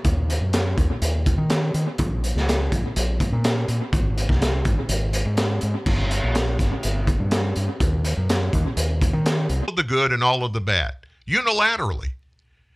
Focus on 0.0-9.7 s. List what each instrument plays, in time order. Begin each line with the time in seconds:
0.05 fingered electric bass D#2, kick, closed hi-hat
0.30 closed hi-hat
0.41 fingered electric bass F#2
0.53 snare, closed hi-hat
0.78 fingered electric bass D#2, kick, closed hi-hat
1.02 fingered electric bass D#2, closed hi-hat
1.26 kick, closed hi-hat
1.38 fingered electric bass D#3
1.50 snare, closed hi-hat
1.74 fingered electric bass D#3, closed hi-hat
1.98 fingered electric bass A#1, kick, closed hi-hat
2.24 closed hi-hat
2.35 fingered electric bass C#2, snare
2.49 snare, closed hi-hat
2.72 fingered electric bass A#1, kick, closed hi-hat
2.96 fingered electric bass A#1, closed hi-hat
3.20 kick, closed hi-hat
3.32 fingered electric bass A#2
3.44 snare, closed hi-hat
3.68 fingered electric bass A#2, closed hi-hat
3.92 fingered electric bass G#1, kick, closed hi-hat
4.18 closed hi-hat
4.29 fingered electric bass C2, kick, snare
4.42 snare, closed hi-hat
4.65 fingered electric bass G#1, kick, closed hi-hat
4.89 fingered electric bass G#1, closed hi-hat
5.13 closed hi-hat
5.26 fingered electric bass G#2
5.37 snare, closed hi-hat
5.61 fingered electric bass G#2, closed hi-hat
5.86 fingered electric bass G1, kick, crash
6.11 closed hi-hat
6.24 fingered electric bass A#1
6.35 snare, closed hi-hat
6.59 fingered electric bass G1, kick, snare, closed hi-hat
6.83 fingered electric bass G1, closed hi-hat
7.07 kick, closed hi-hat
7.20 fingered electric bass G2
7.31 snare, closed hi-hat
7.56 fingered electric bass G2, closed hi-hat
7.80 fingered electric bass D#2, kick, closed hi-hat
8.05 closed hi-hat
8.17 fingered electric bass F#2
8.29 snare, closed hi-hat
8.53 fingered electric bass D#2, kick, closed hi-hat
8.77 fingered electric bass D#2, closed hi-hat
9.02 kick, closed hi-hat
9.13 fingered electric bass D#3
9.26 snare, closed hi-hat
9.49 fingered electric bass C2, closed hi-hat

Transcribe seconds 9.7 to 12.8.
of the good and all of the bad unilaterally.